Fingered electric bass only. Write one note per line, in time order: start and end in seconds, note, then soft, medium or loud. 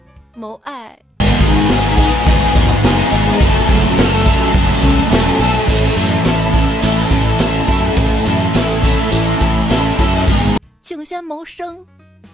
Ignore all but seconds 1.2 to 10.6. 1.41 1.58 G#1 medium
1.70 2.05 G#1 medium
2.27 2.44 G#1 medium
2.56 2.73 D#2 loud
2.84 3.01 F#1 medium
3.12 3.30 G#1 medium
3.41 3.58 F#1 medium
3.69 3.87 F#1 medium
3.99 4.33 F#1 loud
4.54 4.72 F#1 medium
4.84 5.01 C#2 medium
5.11 5.29 E1 medium
5.39 5.57 B1 medium
5.68 5.88 A1 medium
5.96 6.17 F#2 medium
6.25 6.66 A1 medium
6.83 7.03 A1 medium
7.11 7.31 A1 medium
7.40 7.60 A1 medium
7.69 7.89 F#2 medium
7.97 8.17 A1 medium
8.27 8.47 F#2 medium
8.55 8.95 A1 medium
9.13 9.33 A1 medium
9.41 9.61 A1 medium
9.71 9.91 A1 medium
9.99 10.29 F#2 medium
10.28 10.48 G#1 medium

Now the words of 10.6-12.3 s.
请先谋生。